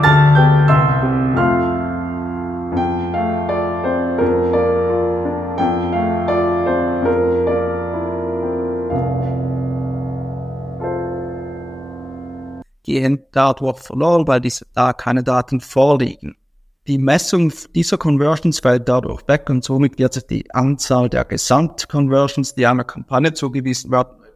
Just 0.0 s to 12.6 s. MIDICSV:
0, 0, Header, 1, 2, 480
1, 0, Start_track
1, 0, Key_signature, -1, "major"
1, 0, Tempo, 637620
1, 41, Time_signature, 2, 2, 24, 8
1, 521, Tempo, 691244
1, 1481, Tempo, 703400
1, 4361, Tempo, 771208
1, 4841, Tempo, 874636
1, 5321, Tempo, 981997
1, 5801, Tempo, 938967
1, 7692, End_track
2, 0, Start_track
2, 0, Title_t, "Grand piano"
2, 0, Program_c, 0, 0
2, 0, Control_c, 0, 64, 127
2, 26, Note_on_c, 0, 93, 99
2, 29, Note_on_c, 0, 89, 71
2, 33, Note_on_c, 0, 81, 80
2, 34, Note_on_c, 0, 38, 67
2, 55, Control_c, 0, 64, 0
2, 168, Control_c, 0, 64, 127
2, 256, Note_off_c, 0, 89, 0
2, 258, Note_off_c, 0, 81, 0
2, 265, Note_on_c, 0, 91, 71
2, 271, Note_off_c, 0, 93, 0
2, 274, Note_on_c, 0, 59, 43
2, 275, Note_on_c, 0, 79, 54
2, 277, Note_on_c, 0, 67, 47
2, 494, Note_off_c, 0, 59, 0
2, 496, Note_off_c, 0, 67, 0
2, 502, Note_off_c, 0, 79, 0
2, 504, Note_off_c, 0, 38, 0
2, 512, Note_on_c, 0, 88, 77
2, 514, Note_off_c, 0, 91, 0
2, 517, Note_on_c, 0, 84, 56
2, 519, Note_on_c, 0, 76, 56
2, 521, Note_on_c, 0, 36, 56
2, 536, Control_c, 0, 64, 0
2, 635, Control_c, 0, 64, 127
2, 750, Note_on_c, 0, 60, 36
2, 753, Note_on_c, 0, 67, 40
2, 966, Note_off_c, 0, 84, 0
2, 967, Note_off_c, 0, 76, 0
2, 967, Note_on_c, 0, 41, 40
2, 970, Note_off_c, 0, 60, 0
2, 971, Note_off_c, 0, 67, 0
2, 978, Note_on_c, 0, 57, 34
2, 981, Note_off_c, 0, 36, 0
2, 985, Note_on_c, 0, 60, 33
2, 989, Note_on_c, 0, 89, 56
2, 991, Note_off_c, 0, 88, 0
2, 992, Note_on_c, 0, 65, 32
2, 997, Note_on_c, 0, 77, 47
2, 998, Note_on_c, 0, 84, 46
2, 1008, Control_c, 0, 64, 0
2, 1133, Control_c, 0, 64, 127
2, 1454, Note_off_c, 0, 77, 0
2, 1455, Note_off_c, 0, 84, 0
2, 1478, Note_off_c, 0, 89, 0
2, 1910, Note_off_c, 0, 41, 0
2, 1920, Note_on_c, 0, 41, 45
2, 1931, Note_off_c, 0, 57, 0
2, 1934, Note_off_c, 0, 60, 0
2, 1937, Note_off_c, 0, 65, 0
2, 1954, Note_on_c, 0, 79, 76
2, 1981, Control_c, 0, 64, 0
2, 2087, Control_c, 0, 64, 127
2, 2206, Note_on_c, 0, 77, 57
2, 2208, Note_off_c, 0, 79, 0
2, 2219, Note_on_c, 0, 57, 36
2, 2445, Note_on_c, 0, 74, 63
2, 2453, Note_off_c, 0, 77, 0
2, 2457, Note_on_c, 0, 65, 38
2, 2602, Note_off_c, 0, 57, 0
2, 2685, Note_on_c, 0, 72, 49
2, 2690, Note_off_c, 0, 74, 0
2, 2692, Note_on_c, 0, 60, 36
2, 2839, Note_off_c, 0, 65, 0
2, 2884, Note_off_c, 0, 41, 0
2, 2920, Note_on_c, 0, 70, 63
2, 2929, Note_off_c, 0, 72, 0
2, 2933, Note_off_c, 0, 60, 0
2, 2933, Note_on_c, 0, 41, 49
2, 2950, Control_c, 0, 64, 0
2, 3075, Control_c, 0, 64, 127
2, 3158, Note_on_c, 0, 74, 60
2, 3165, Note_off_c, 0, 70, 0
2, 3166, Note_on_c, 0, 58, 36
2, 3402, Note_on_c, 0, 65, 39
2, 3544, Note_off_c, 0, 58, 0
2, 3649, Note_on_c, 0, 62, 37
2, 3780, Note_off_c, 0, 65, 0
2, 3848, Note_off_c, 0, 41, 0
2, 3869, Note_off_c, 0, 74, 0
2, 3872, Note_on_c, 0, 79, 81
2, 3880, Note_off_c, 0, 62, 0
2, 3881, Note_on_c, 0, 41, 49
2, 3890, Control_c, 0, 64, 0
2, 4007, Control_c, 0, 64, 127
2, 4108, Note_on_c, 0, 77, 55
2, 4113, Note_off_c, 0, 79, 0
2, 4121, Note_on_c, 0, 57, 36
2, 4351, Note_on_c, 0, 74, 69
2, 4357, Note_off_c, 0, 77, 0
2, 4363, Note_on_c, 0, 65, 39
2, 4501, Note_off_c, 0, 57, 0
2, 4589, Note_off_c, 0, 74, 0
2, 4589, Note_on_c, 0, 72, 50
2, 4596, Note_on_c, 0, 60, 35
2, 4741, Note_off_c, 0, 65, 0
2, 4802, Note_off_c, 0, 41, 0
2, 4811, Note_on_c, 0, 41, 45
2, 4832, Note_on_c, 0, 70, 62
2, 4837, Note_off_c, 0, 72, 0
2, 4841, Note_off_c, 0, 60, 0
2, 4854, Control_c, 0, 64, 0
2, 4959, Control_c, 0, 64, 127
2, 5062, Note_on_c, 0, 74, 54
2, 5068, Note_off_c, 0, 70, 0
2, 5071, Note_on_c, 0, 58, 33
2, 5316, Note_on_c, 0, 64, 32
2, 5461, Note_off_c, 0, 58, 0
2, 5560, Note_on_c, 0, 60, 27
2, 5705, Note_off_c, 0, 64, 0
2, 5769, Note_off_c, 0, 41, 0
2, 5789, Note_on_c, 0, 77, 37
2, 5796, Note_off_c, 0, 74, 0
2, 5796, Note_on_c, 0, 29, 30
2, 5797, Note_on_c, 0, 36, 31
2, 5799, Note_off_c, 0, 60, 0
2, 5814, Control_c, 0, 64, 0
2, 5941, Control_c, 0, 64, 127
2, 6758, Note_on_c, 0, 65, 26
2, 6766, Note_on_c, 0, 69, 28
2, 6778, Note_on_c, 0, 72, 26
2, 7638, Note_off_c, 0, 77, 0
2, 7644, Note_off_c, 0, 29, 0
2, 7646, Note_off_c, 0, 36, 0
2, 7692, Note_off_c, 0, 65, 0
2, 7692, Note_off_c, 0, 69, 0
2, 7692, Note_off_c, 0, 72, 0
2, 7692, End_track
0, 0, End_of_file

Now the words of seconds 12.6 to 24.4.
gehen dadurch verloren, weil diese, da keine Daten vorliegen. Die Messung dieser Conversions fällt dadurch weg und somit wird sich die Anzahl der Gesamt-Conversions, die einer Kampagne zugewiesen werden,